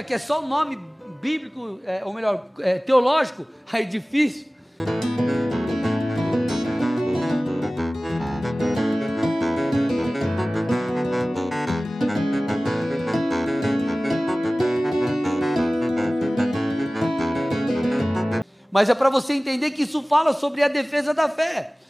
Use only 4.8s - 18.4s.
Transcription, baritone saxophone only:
\new Staff \with { instrumentName = "Baritone saxophone" } { \clef bass \time 12/8 \key a \major \tempo 4. = 123 a,8. r8 cis8. e,8 fis,16 r16 a,8 r16 a,8 fis,8. e,16 r16 a,8 | b,8. fis,8 e8. fis,8 gis,16 r16 e,8 r16 e8 cis,8. b,16 r16 gis,8 | a,8. cis16 r16 a,8 r16 e,8 cis8 cis8 r16 e,16 r16 cis8 r16 fis16 r16 a,16 r16 | b,8. d16 r16 b,8 r16 fis,8 d8 e,8 r8. gis,8 r16 cis16 r16 gis,16 r16 |
a,8. cis16 r16 a,8 r16 e,8 cis8 cis8 r16 e,16 r16 cis8 r16 fis16 r16 a,16 r16 | b,8. d16 r16 b,8 r16 fis,8 d8 e,8 r16 b,16 r16 gis,8 r16 cis16 r16 gis,16 r16 | a,8. cis16 r16 a,8 r16 e,8 cis8 cis8 r16 e,16 r16 cis8 r16 fis16 r16 bes,16 r16 | }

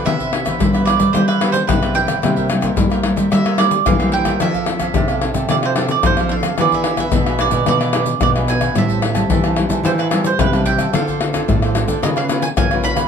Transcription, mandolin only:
\new Staff \with { instrumentName = "Mandolin" } { \time 4/4 \key c \major \tempo 4 = 110 e''4. d''8 c''16 b'8 c''16 b'8 g''8~ | g''4. r8 e''8 d''8 f''8 g''8 | e''2 d''16 c''8 d''16 c''8 f''8 | d''16 e''8 e''8. d''8 d''4 d''8 gis''8 |
e''2 c''16 b'8 c''16 b'8 g''8 | f''2 ees''16 f''8 aes''16 aes''8 b''8 | }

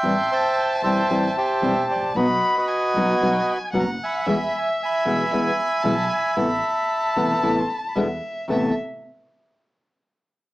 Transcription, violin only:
\new Staff \with { instrumentName = "Violin" } { \time 4/4 \key a \minor \tempo 4 = 114 a''1 | b''4 gis''2 fis''4 | e''2 gis''4 a''8 gis''8 | a''2. e''4 |
e''8 r2. r8 | }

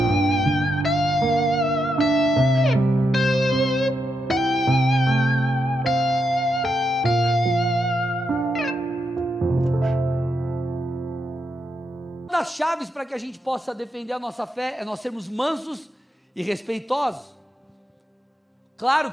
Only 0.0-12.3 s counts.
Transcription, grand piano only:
\new Staff \with { instrumentName = "Grand piano" } { \time 6/8 \key f \major \tempo 4. = 51 g,8 d4 bes4 d'8 | c8 g4 c'4 e'8 | c8 a4 c'4 a'8 | bes,8 f4 d'4 f'8 |
<f, c f c' a' e''>2. | }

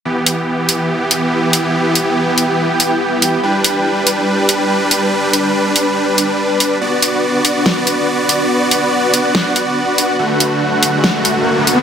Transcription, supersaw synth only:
\new Staff \with { instrumentName = "Supersaw synth" } { \time 4/4 \key e \minor \tempo 4 = 142 <e b g'>1~ | <e b g'>1 | <g d' b'>1~ | <g d' b'>1 |
<b fis' d''>1~ | <b fis' d''>1 | <d a fis'>1 | }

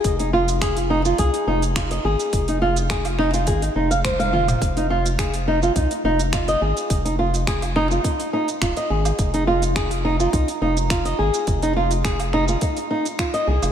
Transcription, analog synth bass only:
\new Staff \with { instrumentName = "Analog synth bass" } { \clef bass \time 4/4 \key f \minor \tempo 4 = 105 f,,2 c,16 r16 f,,4 aes,,16 r16 | f,,2 aes,,16 r16 f,,4. | f,,2 c,16 r16 f,,4 aes,,16 r16 | f,,2 r4 ees,,16 r16 aes,,16 r16 |
f,,2 c,16 r16 f,,4 aes,,16 r16 | f,,2 r4. c,16 f,,16 | }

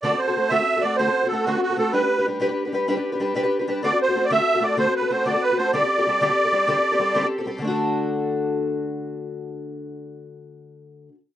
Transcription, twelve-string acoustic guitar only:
\new Staff \with { instrumentName = "Twelve-string acoustic guitar" } { \time 12/8 \key d \mixolydian \tempo 4. = 127 <d a c' fis' a'>16 <c' fis' a'>8 <c' fis' a'>16 <a c' fis' a'>8 <d a c' fis' a'>16 <c' fis' a'>8 <c' fis' a'>16 <a c' fis' a'>8 <d a c' fis' a'>16 <c' fis' a'>8 <c' fis' a'>16 <a c' fis' a'>8 <d a c' fis' a'>16 <c' fis' a'>8 <c' fis' a'>16 <a c' fis' a'>8 | <g d' g' b'>16 <d' g' b'>8 <d' g' b'>16 <g d' g' b'>8 <g d' g' b'>16 <d' g' b'>8 <d' g' b'>16 <g d' g' b'>8 <g d' g' b'>16 <d' g' b'>8 <d' g' b'>16 <g d' g' b'>8 <g d' g' b'>16 <d' g' b'>8 <d' g' b'>16 <g d' g' b'>8 | <d a c' fis' a'>16 <c' fis' a'>8 <c' fis' a'>16 <a c' fis' a'>8 <d a c' fis' a'>16 <c' fis' a'>8 <c' fis' a'>16 <a c' fis' a'>8 <d a c' fis' a'>16 <c' fis' a'>8 <c' fis' a'>16 <a c' fis' a'>8 <d a c' fis' a'>16 <c' fis' a'>8 <c' fis' a'>16 <a c' fis' a'>8 | <d g c' g' a'>16 <c' g' a'>8 <c' g' a'>16 <g c' g' a'>8 <d g c' g' a'>16 <c' g' a'>8 <c' g' a'>16 <g c' g' a'>8 <d g c' g' a'>16 <c' g' a'>8 <c' g' a'>16 <g c' g' a'>8 <d g c' g' a'>16 <c' g' a'>8 <c' g' a'>16 <g c' g' a'>8 |
<d a d' fis' a'>1.~ | <d a d' fis' a'>1. | }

